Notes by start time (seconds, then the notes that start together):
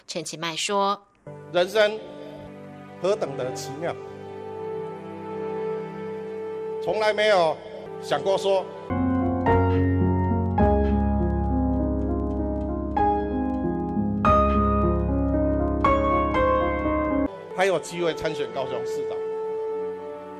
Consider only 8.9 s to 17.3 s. Already playing: F#2 C#3 F#3 A#3 C4 F4 C5 C#5 F#5 G#5 C6 C#6
8.96 C4
9.22 F4
9.46 F#2 A#4 F5 A#5
9.75 C#3
10.01 F#3
10.30 A#3
10.58 C#2 G#4 D#5 G#5
10.90 G#2
11.20 F3
11.50 C4
11.80 D#4
12.08 F4
12.39 D#4
12.68 F4
12.97 D#4 G#4 G#5
13.31 C4
13.63 F3
13.96 G#2
14.25 C#2 D#5 D#6
14.55 G#2
14.83 F3
15.09 C#4
15.33 D#4
15.60 F4
15.84 D#4 C#5 C#6
16.11 F4
16.34 D#4 C5 C6
16.61 F4
16.85 D#4
17.10 C#4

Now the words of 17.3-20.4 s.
还有机会参选高雄市长。”